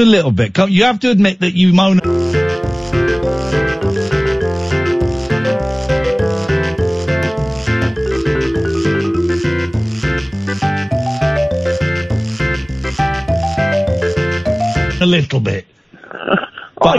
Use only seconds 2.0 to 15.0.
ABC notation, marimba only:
X:1
M:4/4
L:1/8
Q:1/4=203
K:C
V:1 name="Marimba"
F2 A4 F A | c2 A2 G A G G | A2 G F3 A c- | c2 c B A2 G2 |
A2 c4 z2 | (3A G E (3A G E (3A G E (3A G E | F6 z2 | z2 g2 e g e d |
c c z6 | z2 g2 e g e d | c A z2 _e f3 |]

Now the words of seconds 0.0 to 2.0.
a little bit. Come, you have to admit that you moan